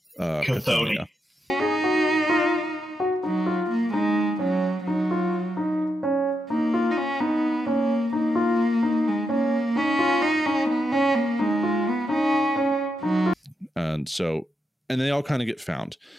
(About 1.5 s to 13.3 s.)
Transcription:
Already playing: C#4
1.60 D#4 G#4
1.84 F#4
2.29 F4
3.00 F#4
3.23 F#3 D#4
3.46 F4
3.71 A#3
3.93 G#3 D#4
4.39 F#3 C#4
4.86 F#3 D#4
5.11 F4
5.57 D#4
6.03 C#4
6.49 A#3 D#4
6.74 F4
6.91 D#4
6.97 C#4
7.20 B3 D#4
7.66 A#3 C#4
8.13 A#3 D#4
8.35 F4
8.83 D#4
9.08 G#3
9.29 A#3 C#4
9.76 C#4 D#4
9.99 F4
10.22 D#4
10.46 C#4 D#4
10.71 B3
10.92 C#4
11.15 A#3
11.39 G#3 D#4
11.63 F4
11.89 B3
12.09 C#4 D#4
12.56 C#4
13.01 F#3 D#4
13.26 F4

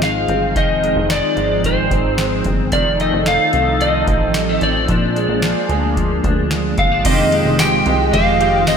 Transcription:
Already playing: G#1 D#3 F3 C4 D#4 G#4
0.02 G#3 F5, snare, closed hi-hat
0.28 G1 C4, closed hi-hat
0.56 F1 D#3 C4 D#4 D#5, kick, closed hi-hat
0.83 G#3, closed hi-hat
0.96 F1
1.10 D#3 D5, snare, closed hi-hat
1.37 G#1 G#3, closed hi-hat
1.64 D#3 C5, kick, closed hi-hat
1.91 G#1 C4, kick, closed hi-hat
2.18 G#3, snare, closed hi-hat
2.44 G1 C4, kick, closed hi-hat
2.71 F1 D#3 F3 C4 D#4 A4 D5, kick, closed hi-hat
3.00 A3 D#5, closed hi-hat
3.13 F1
3.26 D#3 F5, snare, closed hi-hat
3.53 C2 A3, closed hi-hat
3.81 D#3 D#5, closed hi-hat
4.07 A1 C4, kick, closed hi-hat
4.34 G3, snare, closed hi-hat
4.49 A3
4.61 A1 C4 D5, closed hi-hat
4.88 A#1 F3 A#3 D4 G#4, kick, closed hi-hat
5.16 G#3, closed hi-hat
5.29 A#1
5.42 F3, snare, closed hi-hat
5.69 D2 G#3, closed hi-hat
5.97 F3, kick, closed hi-hat
6.24 D2 D4, kick, closed hi-hat
6.51 G#3, snare, closed hi-hat
6.78 G1 C4 F5, kick, closed hi-hat
6.92 D4
7.03 F1 F2 C3 D#3 G#3 F4 D#5 G5, kick, crash, ride
7.07 G#3 C4 G4
7.32 G#3, ride
7.45 F1
7.59 G4 G5, snare, ride, tambourine
7.86 C2 G#3, ride
8.11 F1 D#3 G#3 C4 F5, kick, ride
8.15 G4
8.41 G4, ride
8.67 C4 D#5, snare, ride, tambourine

